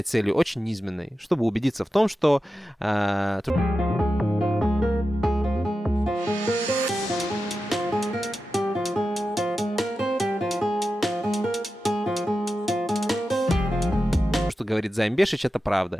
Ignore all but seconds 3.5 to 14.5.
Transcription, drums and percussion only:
6.89 closed hi-hat loud
6.89 crash loud
7.20 closed hi-hat medium
7.51 closed hi-hat medium
7.72 snare loud
8.03 closed hi-hat medium
8.23 closed hi-hat medium
8.34 closed hi-hat medium
8.54 closed hi-hat loud
8.85 closed hi-hat medium
9.16 closed hi-hat medium
9.37 closed hi-hat medium
9.58 closed hi-hat medium
9.78 snare loud
9.78 closed hi-hat medium
10.20 closed hi-hat loud
10.51 closed hi-hat medium
10.82 closed hi-hat medium
11.03 snare loud
11.34 closed hi-hat medium
11.54 closed hi-hat medium
11.65 closed hi-hat medium
11.85 closed hi-hat loud
12.17 closed hi-hat medium
12.47 closed hi-hat medium
12.68 closed hi-hat medium
12.89 closed hi-hat soft
12.96 closed hi-hat medium
13.03 closed hi-hat medium
13.09 snare loud
13.09 closed hi-hat medium
13.30 open hi-hat medium
13.51 kick loud
13.51 closed hi-hat loud
13.82 closed hi-hat medium
14.13 kick medium
14.13 closed hi-hat medium
14.34 snare loud

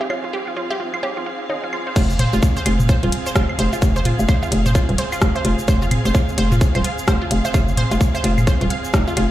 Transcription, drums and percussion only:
0.01 low woodblock medium
0.10 high bongo medium
0.10 high woodblock medium
0.57 high bongo soft
0.70 low woodblock medium
0.94 high woodblock medium
1.03 high bongo medium
1.50 high bongo medium
1.73 high woodblock medium
1.96 kick loud
1.96 crash loud
1.96 high bongo medium
1.96 shaker medium
2.10 shaker soft
2.19 closed hi-hat loud
2.19 mid tom medium
2.33 shaker soft
2.43 kick loud
2.43 high bongo soft
2.43 shaker medium
2.57 shaker soft
2.66 closed hi-hat loud
2.66 high woodblock medium
2.80 mid tom medium
2.80 shaker soft
2.89 kick loud
2.89 high bongo medium
2.89 shaker medium
3.03 closed hi-hat soft
3.12 closed hi-hat medium
3.26 shaker soft
3.36 kick loud
3.36 cross-stick loud
3.36 high bongo medium
3.36 shaker medium
3.49 high woodblock medium
3.59 closed hi-hat medium
3.59 low woodblock medium
3.73 low woodblock medium
3.73 shaker soft
3.82 kick loud
3.82 high bongo soft
3.82 shaker medium
3.96 shaker soft
4.05 closed hi-hat loud
4.05 mid tom medium
4.19 low woodblock medium
4.19 shaker soft
4.29 kick loud
4.29 high bongo medium
4.29 high woodblock medium
4.29 shaker medium
4.43 low woodblock medium
4.43 shaker soft
4.52 closed hi-hat medium
4.66 mid tom medium
4.66 shaker soft
4.75 kick loud
4.75 high bongo medium
4.75 shaker medium
4.89 closed hi-hat soft
4.98 closed hi-hat medium
5.12 high woodblock medium
5.12 shaker soft
5.22 kick loud
5.22 cross-stick loud
5.22 high bongo soft
5.22 shaker medium
5.36 low woodblock medium
5.45 closed hi-hat loud
5.59 shaker soft
5.68 kick loud
5.68 high bongo medium
5.68 shaker medium
5.82 shaker soft
5.91 closed hi-hat loud
5.91 mid tom medium
5.91 high woodblock medium
6.05 shaker soft
6.14 kick loud
6.14 high bongo medium
6.14 shaker medium
6.29 shaker soft
6.38 closed hi-hat medium
6.52 mid tom medium
6.52 shaker soft
6.61 kick loud
6.61 high bongo soft
6.61 shaker medium
6.75 closed hi-hat soft
6.75 high woodblock medium
6.84 closed hi-hat loud
6.98 shaker soft
7.08 kick loud
7.08 cross-stick loud
7.08 high bongo medium
7.08 shaker soft
7.31 closed hi-hat loud
7.31 low woodblock medium
7.45 low woodblock medium
7.45 shaker soft
7.54 kick loud
7.54 high bongo medium
7.54 high woodblock medium
7.54 shaker medium
7.68 shaker soft
7.77 closed hi-hat medium
7.77 mid tom medium
7.91 closed hi-hat soft
7.91 low woodblock medium
7.91 shaker soft
8.01 kick loud
8.01 high bongo soft
8.01 shaker medium
8.14 low woodblock medium
8.14 shaker soft
8.24 closed hi-hat medium
8.38 mid tom medium
8.38 high woodblock medium
8.38 shaker soft
8.47 kick loud
8.47 high bongo medium
8.47 shaker medium
8.61 closed hi-hat soft
8.70 closed hi-hat medium
8.84 shaker soft
8.94 kick loud
8.94 cross-stick loud
8.94 high bongo medium
8.94 shaker medium
9.08 low woodblock medium
9.08 shaker soft
9.17 closed hi-hat medium
9.17 high woodblock medium

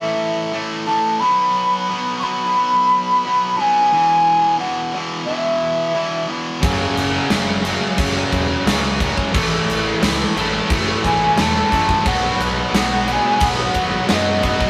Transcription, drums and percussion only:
6.63 kick loud
6.63 crash medium
6.97 crash medium
7.30 snare loud
7.30 crash medium
7.65 crash medium
7.98 kick loud
7.98 crash loud
8.33 kick medium
8.33 crash medium
8.67 snare loud
8.67 crash loud
9.00 kick medium
9.00 crash medium
9.18 kick medium
9.35 kick loud
9.35 crash loud
9.70 crash medium
10.03 snare loud
10.03 crash loud
10.37 crash medium
10.70 kick loud
10.70 crash medium
11.05 kick medium
11.05 crash medium
11.38 snare loud
11.38 crash medium
11.72 kick medium
11.72 crash medium
11.89 kick medium
11.89 snare soft
12.06 kick loud
12.06 crash medium
12.40 crash medium
12.75 snare loud
12.75 crash loud
13.08 crash medium
13.40 kick loud
13.40 crash medium
13.74 kick medium
13.74 crash medium
14.09 snare loud
14.09 crash medium
14.43 kick medium
14.43 crash medium
14.61 kick medium
14.61 snare soft

